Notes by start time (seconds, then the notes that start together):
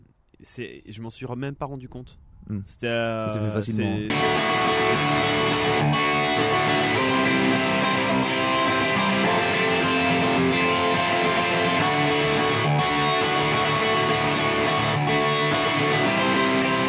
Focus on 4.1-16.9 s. Already playing: A2
4.10 D3 A3 F#4
4.20 D3 A3 F#4
4.34 D2 A2 D3 A3
4.39 F#4
4.49 D3 A3 F#4
4.64 A2 D3 A3 F#4
4.78 D3 A3 F#4
4.91 D2 A2 D3 A3 F#4
5.20 A2 D3 A3
5.24 F#4
5.50 D2 A2 D3 A3 F#4
5.64 D3 A3 F#4
5.80 muted overdriven electric guitar stroke
5.93 D3 A3 F#4
6.37 A2 D3 A3 F#4
6.51 D3 A3 F#4
6.66 D2 A2 D3 A3 F#4
6.81 D3 A3 F#4
6.95 C3 G3 C4 E4 G4 C5
7.09 E4 G4 C5
7.13 C4
7.23 C3 G3 C4 E4 G4
7.27 C5
7.52 C4 E4 G4 C5
7.81 C3 G3 C4 E4 G4 C5
7.95 C4 E4 G4 C5
8.10 muted overdriven electric guitar stroke
8.23 E4 G4 C5
8.27 C4
8.67 C4 E4 G4 C5
8.81 C4 E4 G4 C5
8.95 C3 G3 C4 E4 G4
8.99 C5
9.10 C4 E4 G4 C5
9.24 F2 C3 F3 A3 C4 F4
9.38 F3 A3 C4 F4
9.51 F2 C3 F3 A3 C4 F4
9.80 F3 A3 C4 F4
10.09 F2 C3 F3 A3 C4 F4
10.23 A3 C4 F4
10.27 F3
10.37 muted overdriven electric guitar stroke
10.51 A3 C4 F4
10.55 F3
10.94 F3 A3 C4 F4
11.09 F3 A3 C4 F4
11.24 F2 C3 F3 A3 C4 F4
11.37 F3 A3 C4 F4
11.52 F3 A3 C4 F4
11.65 F3 A3 C4 F4
11.79 D2 A2 D3 A3 F#4
12.07 A2 D3 A3
12.11 F#4
12.36 D2 A2 D3 A3 F#4
12.50 A3 F#4
12.54 D3
12.65 muted overdriven electric guitar stroke
12.79 D3 A3 F#4
13.21 A2 D3 A3 F#4
13.35 A3 F#4
13.39 D3
13.51 D2 A2 D3 A3 F#4
13.65 D3 A3 F#4
13.79 A2 D3 A3 F#4
13.93 D3 A3 F#4
14.07 D2 A2 D3 A3 F#4
14.36 A2 D3 A3 F#4
14.65 D2 A2 D3 A3 F#4
14.79 D3 A3 F#4
14.94 muted overdriven electric guitar stroke
15.07 D3 A3 F#4
15.50 A2 D3 A3 F#4
15.64 D3 A3 F#4
15.76 D2 A2 D3 A3
15.80 F#4
15.91 D3 A3 F#4
16.05 C3 G3 C4 E4 G4 C5
16.20 C4 E4 G4 C5
16.33 C3 G3 C4 E4 G4 C5
16.62 C4 E4 G4 C5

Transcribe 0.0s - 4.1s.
je m'en suis même pas rendu compte. Mm. C'était, euh, c'est, hein.